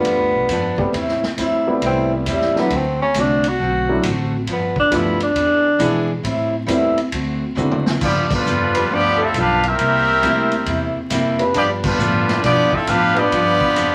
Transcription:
Already playing: G3 A3 B3 D4 F4
0.04 E2 G2 F3 B3 D4, kick, ride
0.18 D2
0.33 B1
0.48 F2 G2 F3 B3 D4, kick, hi-hat pedal, ride
0.77 G3 A3 B3 C4 G4, muted upright bass stroke, kick
0.93 E2 A2 G3 C4 E4, kick, ride
1.09 snare
1.22 muted upright bass stroke, snare
1.38 D2 A2 G3 C4 E4, kick, hi-hat pedal, ride
1.67 G3 A3 B3 C4 E4
1.81 C2 A2 G3 C4 E4, kick, ride
1.86 C4
2.14 E3
2.26 E2 A2 G3 C4 E4, kick, hi-hat pedal, ride
2.32 G3
2.42 snare
2.56 F#3 A3 B3 C4 D4 E4, snare
2.70 D2 D3 A3 C4 F#4, kick, ride
2.76 C4
3.02 C#4
3.14 C2 D3 A3 C4 F#4, kick, hi-hat pedal, ride
3.20 D4
3.44 ride
3.48 F#4
3.58 B1 D3 A3 C4 F#4, kick
3.89 F#3 A3 C4 D4 E4
4.02 A1 D3 A3 C4 F#4, kick, hi-hat pedal, ride
4.47 G1 G2 F3 B3 D4, kick, ride
4.52 B3
4.76 D4, kick
4.91 D2 G2 F3 G3 A3 B3 D4 E4 F4, kick, hi-hat pedal, ride
5.20 D4, ride
5.35 E2 E3 B3 D4 G#4, kick, ride
5.79 B2 E3 G#3 B3 D4 E4 G#4, kick, hi-hat pedal, ride
6.23 A2 G3 C4 E4, kick, ride
6.67 E2 A2 G3 A3 B3 C4 E4, kick, hi-hat pedal, ride
6.97 muted upright bass stroke, ride
7.12 D2 D3 A3 C4 F#4, kick, ride
7.55 F#2 D3 F#3 A3 C4 D4 E4 F#4, hi-hat pedal, mid tom
7.71 mid tom
7.86 snare
8.00 G2 F3 B3 D4 F4 G4 D5, kick, crash
8.31 D3 F3 G3 B3 D4 F4 B4, kick, crash
8.45 F2 G2 F3 B3 D4, hi-hat pedal
8.74 G3 D4 F4 B4, ride
8.89 D2 G2 F3 B3 D4, kick
8.94 B3 F4 G4 D5
9.18 G3 D4 F4 A4
9.22 C4 E4 F4 A4 E5
9.33 B1 G2 F3 B3 D4 F4, kick, hi-hat pedal, ride
9.39 D4 G4 B4 F5
9.63 G3 A#3 E4 G4 A#4 E5, ride
9.68 C4
9.77 C2 C3 G3 A#3 E4, kick, ride
10.21 D2 C3 G3 A#3 E4, kick, hi-hat pedal, ride
10.51 ride
10.65 E2 C3 G3 A#3 E4, kick, ride
10.95 muted upright bass stroke
11.10 F2 C3 G3 A#3 E4, kick, hi-hat pedal, ride
11.38 G3 D4 F4 B4, ride
11.53 G2 F3 B3 D4 F4 G4, kick, ride
11.58 D5
11.82 D3 F3 G3 B3 D4 F4 B4, kick, crash
11.98 G2 A2 F3 B3 D4, hi-hat pedal
12.29 snare, ride
12.41 G2 B2 F3 B3 D4 G4, kick, snare, ride
12.45 D4 F4 D5
12.72 C4 E4 F4 A4 E5, muted upright bass stroke, kick
12.87 G2 A2 F3 B3 D4 F4 G4 B4 F5, kick, hi-hat pedal, ride
13.15 F3 G3 B3 D4 F4 G4 B4 D5, ride
13.31 G2 F3 B3 D4, kick, ride
13.61 kick
13.74 F2 G2 F3 B3 D4, kick, hi-hat pedal, ride

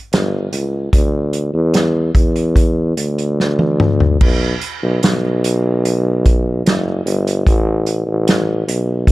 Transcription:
0.12 G1, snare, closed hi-hat
0.52 C#2, closed hi-hat
0.93 D2, kick, closed hi-hat
1.33 closed hi-hat
1.54 E2
1.74 snare, closed hi-hat
2.15 E2, kick, closed hi-hat
2.36 closed hi-hat
2.56 kick, closed hi-hat
2.97 D2, closed hi-hat
3.18 closed hi-hat
3.40 snare
3.59 high tom
3.80 mid tom
4.00 floor tom
4.21 B1, kick, crash
4.61 closed hi-hat
4.82 B1
5.03 B1, snare, closed hi-hat
5.44 closed hi-hat
5.85 closed hi-hat
6.26 kick, closed hi-hat
6.65 F#1, snare, closed hi-hat
7.05 G1, closed hi-hat
7.27 closed hi-hat
7.47 A1, kick, closed hi-hat
7.86 closed hi-hat
8.06 A1
8.28 snare, closed hi-hat
8.67 B1, closed hi-hat
9.07 kick, closed hi-hat

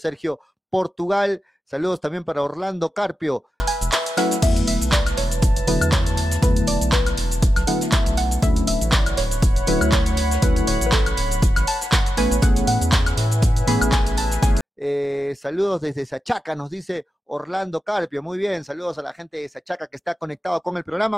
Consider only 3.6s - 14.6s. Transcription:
Already playing: B4 E5 G#5
3.67 G#5, closed hi-hat, open hi-hat
3.81 E1, closed hi-hat, cabasa
3.92 E5, snare, clap, closed hi-hat, open hi-hat, cabasa
4.06 closed hi-hat, cabasa
4.17 F#3 A3 C#4 E4 B4 F#5, snare, closed hi-hat, open hi-hat, high woodblock
4.31 snare, closed hi-hat, cabasa
4.42 E2 D3 F#3 A3 B3 E4 E5, kick, closed hi-hat, crash, cabasa
4.56 closed hi-hat, cabasa
4.62 A5
4.67 E1 E5, closed hi-hat, open hi-hat
4.81 B1, closed hi-hat, cabasa
4.92 D5, kick, snare, clap, closed hi-hat, cabasa
5.06 snare, closed hi-hat, cabasa, high woodblock
5.17 E1 C#5, snare, closed hi-hat, open hi-hat
5.31 closed hi-hat, cabasa
5.42 kick, closed hi-hat, cabasa
5.56 closed hi-hat, cabasa
5.67 E1 D3 F#3 A3 B3 E4 B4, closed hi-hat, open hi-hat
5.81 E2, closed hi-hat, cabasa, high woodblock
5.92 C#5, kick, snare, clap, closed hi-hat, open hi-hat, cabasa
6.06 closed hi-hat, cabasa
6.17 closed hi-hat, open hi-hat
6.31 snare, closed hi-hat, cabasa
6.42 E2 D3 F#3 A3 B3 E4 B4, kick, closed hi-hat, cabasa
6.56 closed hi-hat, cabasa
6.67 E1 D5, closed hi-hat, open hi-hat
6.81 B1, closed hi-hat, cabasa
6.92 B4, kick, snare, clap, closed hi-hat, cabasa
7.06 snare, closed hi-hat, cabasa, high woodblock
7.17 E1, closed hi-hat, open hi-hat
7.31 closed hi-hat, cabasa
7.42 kick, closed hi-hat, cabasa
7.56 B1, snare, closed hi-hat, cabasa, high woodblock
7.67 D3 F#3 A3 B3 E4 F#5, closed hi-hat, open hi-hat
7.81 snare, closed hi-hat, cabasa
7.92 E5, kick, snare, clap, closed hi-hat, cabasa
8.06 B1, closed hi-hat, cabasa
8.17 F#5, closed hi-hat, open hi-hat
8.31 closed hi-hat, cabasa
8.42 D2 D3 F#3 A3 C#4 E4 C#5 E5, kick, closed hi-hat, cabasa
8.53 F#5, closed hi-hat
8.57 cabasa
8.67 D1 E5 B5, closed hi-hat, open hi-hat
8.81 A1, closed hi-hat, cabasa
8.92 D5, kick, snare, clap, closed hi-hat, cabasa
9.06 snare, closed hi-hat, cabasa, high woodblock
9.17 D1 C#5, snare, closed hi-hat, open hi-hat
9.31 closed hi-hat, cabasa
9.42 kick, closed hi-hat, cabasa
9.56 closed hi-hat, cabasa
9.67 D1 D3 F#3 A3 C#4 E4 B4, closed hi-hat, open hi-hat
9.81 D2, closed hi-hat, cabasa, high woodblock
9.92 C#5, kick, snare, clap, closed hi-hat, open hi-hat, cabasa
10.06 closed hi-hat, cabasa
10.17 closed hi-hat, open hi-hat
10.31 snare, closed hi-hat, cabasa
10.42 D2 D3 F#3 A3 C#4 E4 B4, kick, closed hi-hat, cabasa
10.56 closed hi-hat, cabasa
10.67 D1 C#5, closed hi-hat, open hi-hat
10.81 A1, closed hi-hat, cabasa
10.86 B4
10.92 A4, kick, snare, clap, closed hi-hat, cabasa
11.06 snare, closed hi-hat, cabasa, high woodblock
11.17 D1, closed hi-hat, open hi-hat
11.31 closed hi-hat, cabasa
11.42 kick, closed hi-hat, cabasa
11.56 A1, snare, closed hi-hat, cabasa, high woodblock
11.67 A5, closed hi-hat, open hi-hat
11.81 snare, closed hi-hat, cabasa
11.92 F#5, kick, snare, clap, closed hi-hat, cabasa
12.06 closed hi-hat, cabasa
12.17 A1 E3 A3 B3 C#4 B4 G#5, closed hi-hat, open hi-hat
12.31 A1, closed hi-hat, cabasa
12.42 A1 E3 A3 B3 C#4 G#4 F#5, kick, closed hi-hat, cabasa
12.50 E5
12.56 closed hi-hat, cabasa
12.67 A2 F#5 G#5, closed hi-hat, open hi-hat
12.81 E2, closed hi-hat, cabasa
12.92 kick, snare, clap, closed hi-hat, cabasa
13.06 snare, closed hi-hat, cabasa, high woodblock
13.17 A2, snare, closed hi-hat, open hi-hat
13.31 closed hi-hat, cabasa
13.42 kick, closed hi-hat, cabasa
13.56 closed hi-hat, cabasa
13.67 A2 E3 A3 B3 C#4 G#4 B5, closed hi-hat, open hi-hat
13.81 A1, closed hi-hat, cabasa, high woodblock
13.92 G#5, kick, snare, clap, closed hi-hat, open hi-hat, cabasa
14.06 closed hi-hat, cabasa
14.17 A5, closed hi-hat, open hi-hat
14.32 snare, closed hi-hat, cabasa
14.42 A1 E3 A3 B3 C#4 G#4 G#5, kick, closed hi-hat, cabasa
14.57 closed hi-hat, cabasa

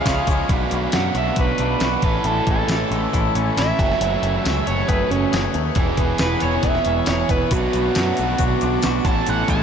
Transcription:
Already playing: G#4 C#5 F5 C#6
0.06 C#2 C#3 F3 G#3 C#4 F4 G#4, kick, snare, closed hi-hat, tambourine, shaker
0.27 C#2 C#3 F3 G#3 C#4 F4 G#4, kick, closed hi-hat, shaker
0.49 B1 B2 F#3 B3 D4 F#4 B4 D5 F#5 B5, kick, closed hi-hat
0.71 B1 A3, closed hi-hat
0.92 F#2 F#3 F#5, snare, closed hi-hat, tambourine
1.15 B1 A3 E5, closed hi-hat
1.36 B1 F#4, kick, closed hi-hat
1.40 B4
1.58 B1 D4, closed hi-hat
1.80 B1 F#4, snare, closed hi-hat, tambourine
2.02 A1 A2 E3 C#4 A4 B4 E5 G#5 C#6, kick, closed hi-hat
2.24 A1 A2 A4, closed hi-hat
2.47 A1 G#3 A4, kick, closed hi-hat
2.68 A1 E3, snare, closed hi-hat, tambourine
2.91 A1 G#3, closed hi-hat
3.13 A1 E4, kick, closed hi-hat
3.35 A1 C#4, closed hi-hat
3.57 A1 E4 E5, snare, closed hi-hat, tambourine
3.78 F#1 F#2 C#3 F#3 A3 C#4 F#5 C#6, kick, closed hi-hat
3.92 snare
4.00 F#1 F#3, closed hi-hat
4.22 F#1 A3, closed hi-hat
4.43 C#2 F#3 E5, snare, closed hi-hat, tambourine
4.66 F#1 A3 C#5, closed hi-hat
4.88 F#1 G#4 B4, kick, closed hi-hat
5.10 F#1 C#4, closed hi-hat
5.32 F#1 G#4, snare, closed hi-hat, tambourine
5.54 D#2 A3, closed hi-hat
5.75 E1 E2 B2 E3 B3 E4 G#4 B4 E5, kick, closed hi-hat
5.97 E1 B3, kick, closed hi-hat
6.18 E1 E3 B4, snare, closed hi-hat, tambourine
6.40 E1 B3 C#5, closed hi-hat
6.63 E1 G#4 E5, kick, closed hi-hat
6.75 snare
6.85 E1 C#4, closed hi-hat
7.06 E1 G#4 C#5, snare, closed hi-hat, tambourine
7.28 E1 B3 B4, kick, closed hi-hat
7.51 B1 B2 F#3 B3 D4 F#4 F#5 A5 D6, kick, closed hi-hat, shaker
7.72 B1 A3, closed hi-hat, shaker
7.95 F#2 F#3, snare, closed hi-hat, tambourine, shaker
8.17 B1 A3, closed hi-hat, shaker
8.38 B1 F#4, kick, closed hi-hat, shaker
8.61 B1 D4, closed hi-hat, shaker
8.82 B1 F#4, snare, closed hi-hat, tambourine, shaker
9.04 A1 A2 E3 C#4 A4 E5 G#5 A5 C#6, kick, closed hi-hat, shaker
9.26 A1 A2 F#5, closed hi-hat, shaker
9.47 A1 G#3 A5, kick, closed hi-hat, shaker

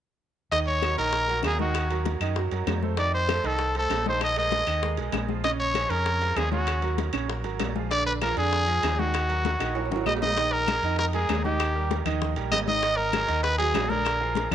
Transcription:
0.52 D#2 D#3 D#4 D#5, high bongo, high conga, high timbale
0.67 C#5, high conga
0.82 F#3 F#4 A#4, high bongo, high conga, high timbale, low timbale, claves
0.97 A#1 D#3 D#4 A#4 D#5, high bongo, high conga, high timbale
1.13 high bongo, high conga
1.28 F#3 F#4 A#4, high bongo, high conga, high timbale
1.43 D#2 G#4, high bongo, low bongo, high conga, high timbale, low timbale, claves
1.59 D#3 D#4 F#4 D#5, high bongo, high conga
1.74 high bongo, high timbale, claves
1.90 F#3 F#4 A#4, high conga, high timbale
2.05 high bongo, high conga, high timbale, low timbale
2.20 F#2 D#3 D#4 D#5, high bongo, high conga, high timbale, claves
2.36 F#3 F#4 A#4, high bongo, high conga
2.51 F#2 F#3 F#4 A#4, high bongo, high conga, high timbale
2.66 F2, high bongo, low bongo, high conga, high timbale, low timbale, claves
2.82 A3 A4 C5, high bongo, high conga
2.97 D#3 D#4 D5 D#5, high bongo, high timbale
3.14 C5, high conga
3.28 A3 A4 C5, high bongo, high conga, high timbale, low timbale, claves
3.44 C2 D#3 D#4 A4 D#5, high bongo, high conga, high timbale
3.59 high bongo, high conga
3.75 A3 A4 C5, high bongo, high conga, high timbale
3.90 A#1, high bongo, low bongo, high conga, high timbale, low timbale, claves
4.06 D#3 D#4 C5 D#5, high bongo, high conga
4.21 D#5, high bongo, high conga, high timbale, claves
4.36 G#3 G#4 A#4 D#5, high conga, high timbale
4.51 high bongo, high conga, high timbale, low timbale
4.67 D#2 D#3 D#4 D#5, high bongo, high conga, high timbale, claves
4.82 G#3 G#4 A#4, high bongo, high conga
4.97 B1 G#3 G#4 A#4, high bongo, high conga, high timbale
5.12 A#1, high bongo, low bongo, high conga, high timbale, low timbale, claves
5.29 F3 F4 G#4, high bongo, high conga
5.44 C#3 C#4 C#5 D#5, high bongo, high conga, high timbale
5.59 C#5, high conga
5.74 F3 F4 G#4, high bongo, high conga, high timbale, low timbale, claves
5.89 F2 C#3 C#4 A#4 C#5, high bongo, high conga, high timbale
6.06 high bongo, high conga
6.21 F3 F4 G#4, high bongo, high conga, high timbale
6.36 D#2 G#4, high bongo, low bongo, high conga, high timbale, low timbale, claves
6.52 C#3 C#4 F#4 C#5, high bongo, high conga
6.67 high bongo, high timbale, claves
6.82 F#3 F#4 A#4, high conga, high timbale
6.98 high bongo, high conga, high timbale, low timbale
7.13 A#1 C#3 C#4 C#5, high bongo, high conga, high timbale, claves
7.28 F#3 F#4 A#4, high bongo, high conga
7.44 G#1 F#3 F#4 A#4, high bongo, high conga, high timbale
7.60 A#1, high bongo, low bongo, high conga, high timbale, low timbale, claves
7.76 F3 F4 G#4, high bongo, high conga
7.91 D3 D4 D5, high bongo, high conga, high timbale
8.07 B4, high conga
8.21 F3 F4 G#4 A#4, high bongo, high conga, high timbale, low timbale, claves
8.37 F2 D3 D4 G#4 D5, high bongo, high conga, high timbale
8.53 high bongo, high conga
8.67 F3 F4 G#4, high bongo, high conga, high timbale
8.83 D#2, high bongo, low bongo, high conga, high timbale, low timbale, claves
8.98 D#3 D#4 F#4 D#5, high bongo, high conga
9.14 high bongo, high conga, high timbale, claves
9.29 F#3 F#4 A#4, high conga, high timbale
9.45 high bongo, high conga, high timbale, low timbale
9.59 A#1 D#3 D#4 D#5, high bongo, high conga, high timbale, claves
9.75 F#3 F#4 A#4, high conga, high timbale
9.86 high timbale
9.91 G#1 F#3 F#4 A#4, low bongo, high conga
9.96 high timbale
10.06 A#1 D#5, high conga, low timbale, claves
10.17 low timbale
10.22 G#3 G#4 A#4 D#5, low bongo, high conga
10.26 low timbale
10.37 D#3 D#4 D#5, high bongo, high timbale
10.53 A#4, high conga
10.67 G#3 G#4 A#4, high bongo, high conga, high timbale, low timbale, claves
10.82 F2 D#3 D#4 D#5, high conga, high timbale
10.99 A#4, high bongo, high conga
11.13 G#3 G#4 A#4, high bongo, high conga, high timbale
11.29 D#2, high bongo, low bongo, high conga, high timbale, low timbale, claves
11.45 D#3 D#4 G4 D#5, high bongo, high conga
11.60 high bongo, high timbale, claves
11.75 G3 G4 A#4, high conga
11.91 high bongo, high conga, high timbale, low timbale
12.05 D#2 D#3 D#4 D#5, low conga, high timbale, claves
12.22 high bongo, high conga, low conga
12.36 A#1 G3 G4 A#4, high bongo, high conga, high timbale
12.51 G#1 D#5, high bongo, low bongo, high conga, high timbale, low timbale, claves
12.67 D#3 D#4 D#5, high bongo, high conga
12.82 D#3 D#4 D#5, high bongo, high timbale
12.97 A#4, high conga
13.13 F#3 F#4 G#4, high bongo, high conga, high timbale, low timbale, claves
13.28 D#2 D#3 D#4 D#5, high conga, high timbale
13.43 B4, high bongo, high conga
13.58 F#3 F#4 G#4, high bongo, high conga, high timbale
13.74 A#1, high bongo, low bongo, high conga, high timbale, low timbale, claves
13.90 D3 D4 A#4 D5, high bongo, high conga
14.05 high bongo, high conga, high timbale, claves
14.20 F3 F4 G#4, high conga
14.35 high bongo, high conga, high timbale, low timbale
14.51 F2, low conga

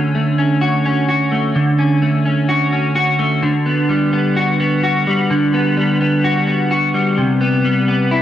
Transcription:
Already playing: D3 A3 C#4 F#4
0.15 A3
0.38 C#4
0.61 F#4
0.86 C#4
1.08 F#4
1.32 A3
1.55 D3
1.79 C#4
2.02 A3
2.25 C#4
2.49 F#4
2.73 C#4
2.95 F#4
3.19 A3
3.42 D3
3.66 B3
3.89 G3
4.13 B3
4.37 F#4
4.60 B3
4.83 F#4
5.07 G3
5.30 D3
5.54 B3
5.77 G3
6.01 B3
6.24 F#4
6.47 B3
6.71 F#4
6.94 G3
7.18 C3
7.41 B3
7.65 G3
7.88 B3
8.11 E4

